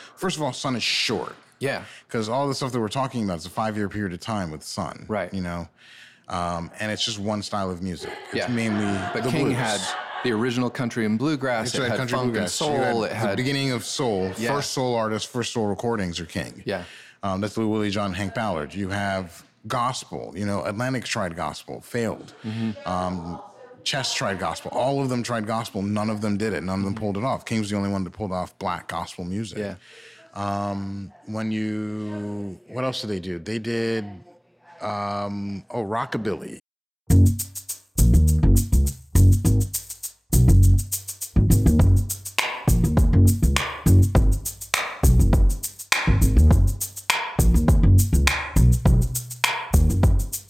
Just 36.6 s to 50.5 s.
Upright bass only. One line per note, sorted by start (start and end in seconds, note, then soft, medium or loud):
37.10 37.22 F#1 medium
37.98 38.11 A#1 medium
38.14 38.37 D#2 medium
38.43 38.54 F#1 medium
38.72 38.83 C#2 medium
39.15 39.28 F#1 medium
39.45 39.57 G#1 medium
40.33 40.46 B1 medium
40.48 40.72 F#1 medium
41.36 41.48 G#1 medium
41.50 41.63 G#1 medium
41.66 41.77 D#2 medium
41.79 41.92 F#1 medium
42.68 42.81 A#1 medium
42.84 43.07 D#2 medium
43.13 43.24 F#1 medium
43.42 43.54 C#2 medium
43.86 43.99 F#1 medium
44.15 44.28 G#1 medium
45.03 45.16 B1 medium
45.19 45.42 F#1 medium
46.07 46.19 G#1 medium
46.21 46.34 G#1 medium
46.37 46.48 D#2 medium
46.50 46.63 F#1 medium
47.39 47.51 A#1 medium
47.54 47.78 D#2 medium
47.83 47.95 F#1 medium
48.13 48.24 C#2 medium
48.56 48.69 B1 medium
48.85 48.98 B1 loud
49.74 49.87 D#2 medium
49.90 50.13 F#1 medium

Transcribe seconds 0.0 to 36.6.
first of all, Sun is short. Yeah. Because all the stuff that we're talking about is a five year period of time with Sun. Right. You know? Um, and it's just one style of music. It's Yeah. mainly But the King blues. had the original country and bluegrass. It's it had country funk and bluegrass. You soul. It had the beginning of soul. Yeah. First soul artists, first soul recordings are King. Yeah. Um, that's Little Willie John, Hank Ballard. You have gospel. You know, Atlantic tried gospel, failed. Mm-hmm. Um, Chess tried gospel. All of them tried gospel. None of them did it. None of them pulled it off. King was the only one that pulled off black gospel music. yeah. When you, what else did they do? They did, um, oh, rockabilly.